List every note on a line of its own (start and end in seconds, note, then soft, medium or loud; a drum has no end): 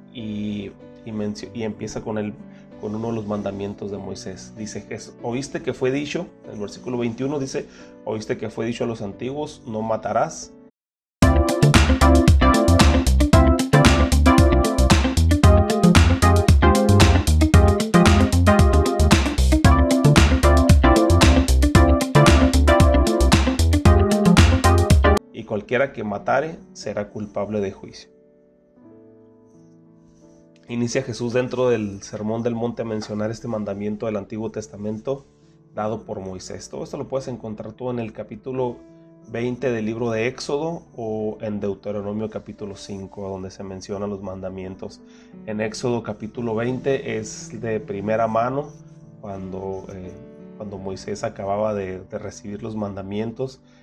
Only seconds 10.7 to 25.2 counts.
11.22 11.41 D2 loud
11.22 11.68 C4 medium
11.22 11.68 E4 medium
11.22 11.68 F4 medium
11.22 11.68 D5 medium
11.22 kick loud
11.22 closed hi-hat medium
11.36 muted clean electric guitar stroke soft
11.49 11.58 C4 medium
11.49 closed hi-hat medium
11.62 11.71 D3 medium
11.62 11.71 A3 medium
11.62 closed hi-hat soft
11.75 11.93 D2 medium
11.75 muted clean electric guitar stroke soft
11.75 kick medium
11.75 snare loud
11.75 clap medium
11.75 closed hi-hat medium
11.89 11.97 C4 medium
12.01 12.19 D2 medium
12.01 12.10 C4 medium
12.01 12.24 C4 medium
12.01 12.24 E4 medium
12.01 12.24 F4 medium
12.01 12.24 D5 medium
12.01 closed hi-hat medium
12.15 closed hi-hat soft
12.28 muted clean electric guitar stroke soft
12.28 kick loud
12.28 closed hi-hat medium
12.41 12.50 C2 medium
12.41 12.94 C4 medium
12.41 12.49 D4 medium
12.41 12.94 E4 medium
12.41 12.95 F4 medium
12.41 12.95 D5 loud
12.54 12.63 A3 medium
12.54 closed hi-hat medium
12.68 12.76 F2 medium
12.68 closed hi-hat medium
12.80 12.99 D2 medium
12.80 kick loud
12.80 snare medium
12.80 clap medium
12.80 closed hi-hat medium
12.94 13.02 C4 medium
13.06 13.25 C2 medium
13.06 muted clean electric guitar stroke soft
13.06 closed hi-hat medium
13.20 13.28 D4 medium
13.20 closed hi-hat soft
13.33 13.51 D2 loud
13.33 13.56 C4 medium
13.33 13.56 E4 medium
13.33 13.56 F4 medium
13.33 13.56 E5 medium
13.33 kick loud
13.33 closed hi-hat medium
13.47 muted clean electric guitar stroke soft
13.59 13.68 C4 medium
13.59 closed hi-hat medium
13.73 13.82 D3 medium
13.73 13.81 A3 medium
13.73 14.03 C4 medium
13.73 14.03 E4 medium
13.73 14.04 F4 medium
13.73 14.04 D5 medium
13.73 closed hi-hat soft
13.85 14.04 D2 medium
13.85 muted clean electric guitar stroke soft
13.85 kick medium
13.85 snare loud
13.85 clap medium
13.85 closed hi-hat medium
14.00 14.08 C4 medium
14.12 14.30 D2 medium
14.12 14.21 C4 medium
14.12 closed hi-hat medium
14.26 14.86 C4 medium
14.26 14.86 E4 medium
14.26 14.86 F4 medium
14.26 14.86 D5 loud
14.26 closed hi-hat soft
14.38 muted clean electric guitar stroke soft
14.38 kick loud
14.38 closed hi-hat loud
14.52 14.61 C2 medium
14.52 14.60 D4 medium
14.64 14.73 A3 medium
14.64 closed hi-hat medium
14.78 14.87 C2 medium
14.78 closed hi-hat medium
14.91 kick loud
14.91 snare medium
14.91 clap medium
14.91 closed hi-hat medium
15.04 15.12 C4 medium
15.17 15.35 E2 medium
15.17 muted clean electric guitar stroke soft
15.17 closed hi-hat medium
15.31 15.39 D4 medium
15.31 closed hi-hat soft
15.43 15.62 F2 loud
15.43 15.89 G#3 medium
15.43 15.89 F4 medium
15.43 15.89 G4 medium
15.43 15.89 D#5 medium
15.43 kick loud
15.43 closed hi-hat medium
15.57 muted clean electric guitar stroke soft
15.70 15.79 A3 medium
15.70 closed hi-hat medium
15.83 15.92 F3 medium
15.83 15.92 G#3 medium
15.83 closed hi-hat soft
15.96 16.14 F2 loud
15.96 muted clean electric guitar stroke soft
15.96 kick loud
15.96 snare medium
15.96 clap medium
15.96 closed hi-hat medium
16.10 16.18 C4 medium
16.22 16.41 F2 medium
16.22 16.45 G#3 medium
16.22 16.31 C4 medium
16.22 16.45 F4 medium
16.22 16.45 G4 medium
16.22 16.45 D#5 medium
16.22 closed hi-hat medium
16.36 closed hi-hat soft
16.48 muted clean electric guitar stroke soft
16.48 kick loud
16.48 closed hi-hat medium
16.62 16.71 D#2 medium
16.62 17.15 G#3 medium
16.62 16.70 D4 medium
16.62 17.15 F4 medium
16.62 17.16 G4 medium
16.62 17.16 C5 medium
16.75 16.84 C4 medium
16.75 closed hi-hat medium
16.89 17.03 G2 medium
16.89 closed hi-hat medium
17.00 17.20 F2 medium
17.00 kick loud
17.00 snare medium
17.00 clap medium
17.00 closed hi-hat medium
17.15 17.23 D4 medium
17.27 17.46 D#2 medium
17.27 muted clean electric guitar stroke soft
17.27 closed hi-hat medium
17.41 17.49 D#4 medium
17.41 closed hi-hat soft
17.54 17.72 F2 loud
17.54 17.77 G#3 medium
17.54 17.77 F4 medium
17.54 17.77 G4 medium
17.54 17.77 D#5 medium
17.54 kick loud
17.54 closed hi-hat medium
17.68 muted clean electric guitar stroke soft
17.68 closed hi-hat soft
17.80 17.89 A3 medium
17.80 closed hi-hat medium
17.94 18.03 F3 medium
17.94 18.02 G#3 medium
17.94 18.24 G#3 medium
17.94 18.24 F4 medium
17.94 18.24 G4 medium
17.94 18.24 D#5 loud
17.94 closed hi-hat soft
18.06 18.25 F2 medium
18.06 muted clean electric guitar stroke soft
18.06 kick medium
18.06 snare loud
18.06 clap medium
18.06 closed hi-hat medium
18.20 18.28 C4 medium
18.20 closed hi-hat soft
18.32 18.51 F2 medium
18.32 18.42 C4 medium
18.32 closed hi-hat medium
18.47 19.07 G#3 loud
18.47 19.07 F4 medium
18.47 19.07 G4 medium
18.47 19.07 D#5 loud
18.47 closed hi-hat soft
18.59 muted clean electric guitar stroke soft
18.59 kick loud
18.59 closed hi-hat medium
18.73 18.82 D#2 medium
18.73 18.81 D4 medium
18.73 closed hi-hat soft
18.85 18.94 C4 medium
18.85 closed hi-hat medium
18.99 19.08 D#2 medium
18.99 closed hi-hat medium
19.12 kick medium
19.12 snare loud
19.12 clap medium
19.12 closed hi-hat medium
19.26 19.34 D4 medium
19.26 closed hi-hat soft
19.38 19.56 C2 medium
19.38 muted clean electric guitar stroke soft
19.38 open hi-hat medium
19.52 19.60 D#4 medium
19.52 closed hi-hat soft
19.65 19.83 D2 loud
19.65 20.10 C4 medium
19.65 20.10 E4 medium
19.65 20.10 F4 medium
19.65 19.72 C#5 medium
19.65 kick loud
19.65 closed hi-hat medium
19.71 20.14 D5 medium
19.79 muted clean electric guitar stroke soft
19.91 20.00 C4 medium
19.91 closed hi-hat medium
20.05 20.13 D3 medium
20.05 20.13 A3 medium
20.05 closed hi-hat soft
20.17 20.35 D2 medium
20.17 muted clean electric guitar stroke soft
20.17 kick loud
20.17 snare loud
20.17 clap medium
20.17 closed hi-hat medium
20.31 20.39 C4 medium
20.43 20.61 D2 medium
20.43 20.52 C4 medium
20.43 20.66 C4 medium
20.43 20.67 E4 medium
20.43 20.67 F4 medium
20.43 20.67 D5 medium
20.43 closed hi-hat medium
20.57 closed hi-hat soft
20.69 muted clean electric guitar stroke soft
20.69 kick loud
20.69 closed hi-hat medium
20.83 20.92 C2 medium
20.83 21.36 C4 medium
20.83 20.92 D4 medium
20.83 21.37 E4 medium
20.83 21.37 F4 medium
20.83 21.37 D5 medium
20.96 21.05 A3 medium
20.96 closed hi-hat medium
21.10 21.18 F2 medium
21.10 closed hi-hat soft
21.22 21.41 D2 medium
21.22 kick loud
21.22 snare medium
21.22 clap medium
21.22 closed hi-hat medium
21.36 21.44 C4 medium
21.48 21.67 C2 medium
21.48 muted clean electric guitar stroke soft
21.48 closed hi-hat medium
21.62 21.71 D4 medium
21.62 closed hi-hat soft
21.75 21.93 D2 loud
21.75 21.98 C4 medium
21.75 21.98 E4 medium
21.75 21.98 F4 medium
21.75 21.98 D5 medium
21.75 kick loud
21.75 closed hi-hat medium
21.89 muted clean electric guitar stroke soft
22.01 22.10 C4 medium
22.01 closed hi-hat medium
22.15 22.24 D3 medium
22.15 22.23 A3 medium
22.15 22.45 C4 medium
22.15 22.45 E4 medium
22.15 22.45 F4 medium
22.15 22.45 D5 loud
22.15 closed hi-hat soft
22.27 22.46 D2 loud
22.27 muted clean electric guitar stroke soft
22.27 kick loud
22.27 snare loud
22.27 clap medium
22.27 closed hi-hat medium
22.41 22.49 C4 medium
22.53 22.72 D2 medium
22.53 22.63 C4 medium
22.53 closed hi-hat medium
22.67 23.27 C4 medium
22.67 23.28 E4 medium
22.67 23.28 F4 medium
22.67 23.28 D5 loud
22.67 closed hi-hat soft
22.80 muted clean electric guitar stroke soft
22.80 kick loud
22.80 closed hi-hat medium
22.94 23.03 C2 medium
22.94 23.02 D4 medium
23.07 23.16 A3 medium
23.07 closed hi-hat medium
23.20 23.29 C2 medium
23.20 closed hi-hat soft
23.32 kick loud
23.32 snare medium
23.32 clap medium
23.32 closed hi-hat medium
23.47 23.55 C4 medium
23.59 23.77 E2 medium
23.59 muted clean electric guitar stroke soft
23.59 closed hi-hat medium
23.73 23.81 D4 medium
23.73 closed hi-hat soft
23.85 24.04 F2 loud
23.85 24.31 G#3 medium
23.85 24.31 F4 medium
23.85 24.31 G4 medium
23.85 24.31 D#5 medium
23.85 kick loud
23.85 closed hi-hat medium
24.00 muted clean electric guitar stroke soft
24.11 24.20 A3 medium
24.11 closed hi-hat medium
24.25 24.34 F3 loud
24.25 24.34 G#3 medium
24.25 closed hi-hat soft
24.38 24.56 F2 medium
24.38 muted clean electric guitar stroke soft
24.38 kick loud
24.38 snare loud
24.38 clap medium
24.38 closed hi-hat medium
24.52 24.60 C4 medium
24.64 24.83 F2 medium
24.64 24.87 G#3 medium
24.64 24.73 C4 medium
24.64 24.87 F4 medium
24.64 24.87 G4 medium
24.64 24.88 D#5 medium
24.64 closed hi-hat medium
24.78 closed hi-hat soft
24.90 muted clean electric guitar stroke soft
24.90 kick loud
24.90 closed hi-hat medium
25.04 25.13 D#2 medium
25.04 25.18 G#3 medium
25.04 25.13 D4 medium
25.04 25.18 F4 medium
25.04 25.18 G4 medium
25.04 25.18 D5 medium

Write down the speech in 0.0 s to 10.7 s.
y, y, empieza con, el, con uno de los mandamientos de Moisés. Dice, oíste que fue dicho, el versículo 21 dice, oíste que fue dicho a los antiguos, no matarás